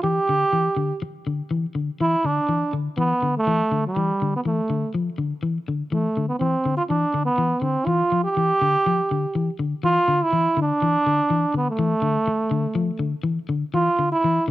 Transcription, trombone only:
0.03 0.98 G4 loud
2.01 2.27 E4 loud
2.26 2.74 D4 medium
2.98 3.34 B3 loud
3.37 3.83 A3 loud
3.87 4.32 G3 medium
4.36 4.41 B3 medium
4.47 4.92 A3 medium
5.92 6.28 A3 medium
6.29 6.38 B3 medium
6.39 6.75 C4 medium
6.77 6.83 F4 medium
6.89 7.25 D4 medium
7.25 7.64 B3 loud
7.62 7.87 C4 medium
7.86 8.24 F4 loud
8.24 9.54 G4 loud
9.85 10.25 F4 loud
10.23 10.58 E4 loud
10.62 11.53 D4 loud
11.57 11.68 B3 medium
11.70 13.12 A3 loud
13.74 14.10 F4 loud
14.12 14.45 E4 loud

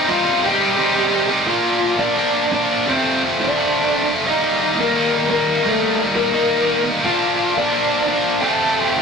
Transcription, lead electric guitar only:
0.00 0.10 D#5 medium
0.09 0.41 F4 medium
0.09 0.45 F5 medium
0.44 1.26 G4 medium
0.44 1.27 G5 loud
1.47 1.96 F4 medium
1.47 1.99 F5 medium
1.99 2.48 D4 medium
1.99 2.48 D5 medium
2.53 2.84 D4 medium
2.53 2.89 D5 medium
2.89 3.20 C4 medium
2.89 3.20 C5 medium
3.41 4.05 D4 medium
3.41 4.05 D5 medium
4.27 4.75 D#4 medium
4.27 4.75 D#5 medium
4.79 5.27 A#3 medium
4.79 5.29 A#4 medium
5.29 5.62 A#3 medium
5.29 5.66 A#4 medium
5.66 5.98 A3 medium
5.66 5.98 A4 medium
6.16 6.82 A#3 medium
6.16 6.82 A#4 loud
7.05 7.53 F4 medium
7.05 7.58 F5 medium
7.58 8.06 D4 medium
7.58 8.06 D5 loud
8.08 8.41 D4 medium
8.08 8.43 D5 medium
8.41 8.91 A4 medium
8.41 8.84 A5 medium
8.84 8.96 G5 medium
8.97 9.02 F4 medium
8.97 9.02 F5 loud

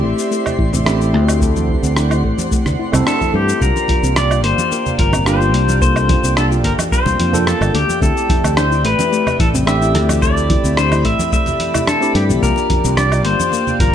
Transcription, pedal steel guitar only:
3.08 3.33 A4 medium
3.36 3.63 G4 medium
3.62 4.19 A#4 medium
4.17 4.42 D5 medium
4.44 4.95 C5 medium
5.00 5.25 A#4 medium
5.28 5.81 C5 medium
5.82 6.33 C5 loud
6.37 6.45 A4 medium
6.65 6.72 A#4 medium
6.92 7.47 C5 loud
7.47 7.75 A4 medium
7.75 8.00 G4 medium
8.03 8.59 A4 loud
8.58 8.85 C5 medium
8.86 9.36 B4 loud
9.40 9.48 A4 loud
9.68 10.22 E5 loud
10.22 10.79 D5 loud
10.78 11.06 C5 loud
11.05 11.31 E5 loud
11.33 11.84 E5 loud
11.88 12.13 A4 medium
12.16 12.23 G4 medium
12.43 12.94 A#4 loud
12.97 13.24 D5 medium
13.25 13.81 C5 medium
13.80 13.95 A#4 medium

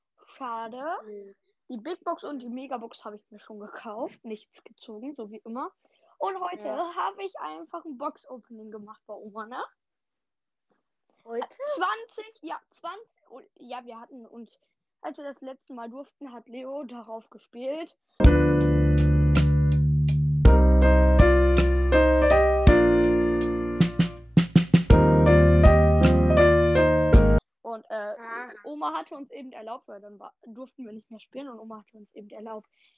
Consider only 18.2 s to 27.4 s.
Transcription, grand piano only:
18.25 19.31 F3 soft
18.25 19.32 B3 soft
18.25 19.69 D4 medium
18.25 19.69 B4 medium
20.45 22.64 G3 soft
20.45 22.64 C4 soft
20.45 20.83 D#4 soft
20.45 20.53 A#4 medium
20.82 21.18 D#4 medium
20.82 21.17 C5 medium
21.19 21.91 F4 medium
21.19 21.96 D5 medium
21.92 22.22 D#4 medium
21.92 22.24 C5 medium
22.22 22.30 D5 medium
22.31 22.66 G4 medium
22.31 22.69 D#5 medium
22.67 23.75 F3 soft
22.67 23.75 A#3 soft
22.67 23.75 D4 soft
22.67 24.13 F4 medium
22.67 24.12 D5 medium
24.90 25.99 F3 soft
24.90 25.99 G3 soft
24.90 25.99 C4 soft
24.90 25.26 D#4 medium
24.90 25.25 A#4 medium
25.26 25.63 F4 medium
25.26 25.66 D5 medium
25.63 26.29 G4 medium
25.63 26.28 D#5 medium
26.01 26.35 F3 soft
26.01 26.35 G3 soft
26.01 26.35 C4 soft
26.30 26.39 D#5 medium
26.37 26.74 F4 medium
26.37 26.73 D5 medium
26.75 27.12 D#4 medium
26.75 27.14 C5 medium
27.13 27.39 D#3 soft
27.13 27.39 G#3 soft
27.13 27.39 A#3 medium
27.13 27.39 D#4 medium
27.13 27.39 A#4 medium

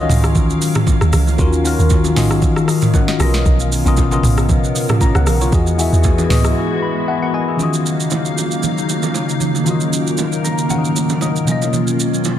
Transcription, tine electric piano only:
0.00 1.37 D#3 medium
0.00 1.38 C#4 medium
0.00 1.39 F4 medium
0.00 1.40 F#4 medium
0.00 2.19 D#5 loud
1.37 1.59 D#3 medium
1.37 1.60 C#4 medium
1.37 1.60 F4 medium
1.37 1.61 F#4 medium
1.37 1.61 A#4 loud
1.63 2.06 D#3 medium
1.63 2.07 C#4 medium
1.63 2.07 F4 medium
1.63 2.08 F#4 medium
1.63 2.08 A#4 medium
2.15 2.99 D#3 medium
2.15 2.99 C#4 medium
2.15 2.68 F4 medium
2.15 2.68 F#4 medium
2.15 2.67 D#5 loud
2.68 2.93 F#4 medium
2.68 2.93 D#5 medium
2.94 3.08 A#4 medium
2.94 3.08 F#5 medium
3.09 3.33 F#4 medium
3.09 3.21 D#5 medium
3.18 3.71 B2 loud
3.18 3.71 B3 medium
3.18 3.72 C#4 medium
3.18 3.72 F4 medium
3.18 3.72 A#4 medium
3.18 3.73 D#5 loud
3.84 4.05 B2 medium
3.84 4.06 B3 medium
3.84 4.06 C#4 medium
3.84 4.06 F4 medium
3.84 4.07 A#4 medium
3.84 4.07 D#5 loud
4.10 4.93 C#3 medium
4.10 4.94 B3 medium
4.10 4.94 C#4 medium
4.10 4.94 F4 medium
4.10 4.95 A#4 medium
4.10 4.95 D#5 loud
5.01 5.15 C#5 medium
5.01 5.15 A#5 medium
5.16 5.40 A#4 medium
5.16 5.40 F#5 medium
5.41 5.66 F4 medium
5.41 5.66 C#5 medium
5.51 5.73 E3 medium
5.51 5.74 B3 medium
5.51 5.74 F#4 medium
5.51 5.74 G#4 medium
5.51 5.75 D#5 loud
5.77 6.20 E3 medium
5.77 6.21 B3 medium
5.77 6.21 F#4 medium
5.77 6.22 G#4 medium
5.77 6.22 E5 loud
6.29 7.13 E3 medium
6.29 7.13 B3 medium
6.29 7.14 F#4 medium
6.29 7.08 G#4 medium
6.29 7.09 D#5 loud
6.82 7.06 B5 medium
7.08 7.22 G#4 medium
7.08 7.22 E5 medium
7.08 7.21 F#5 medium
7.22 7.34 A#4 medium
7.22 7.33 F#5 medium
7.34 7.48 B4 medium
7.34 7.58 D#5 medium
7.34 7.47 G#5 medium
7.48 7.73 G#4 medium
7.48 7.73 E5 medium
7.56 9.61 D#3 medium
7.56 9.62 C#4 medium
7.56 9.63 F4 medium
7.62 9.64 F#4 medium
7.62 9.64 D#5 medium
9.63 10.66 D#3 medium
9.63 10.67 C#4 medium
9.63 10.68 F4 medium
9.69 10.69 F#4 medium
9.69 10.70 D#5 medium
10.44 10.68 A#5 medium
10.69 11.47 D#3 medium
10.69 11.47 C#4 medium
10.69 11.48 F#4 medium
10.69 10.78 C#5 soft
10.69 11.48 F5 soft
10.69 11.18 F#5 medium
10.78 11.21 D#5 medium
11.22 11.50 D#5 medium
11.44 12.38 B2 medium
11.44 12.38 F#3 medium
11.44 12.38 A#3 medium
11.49 12.38 C#4 medium
11.49 12.38 F4 medium
11.49 12.38 D#5 medium

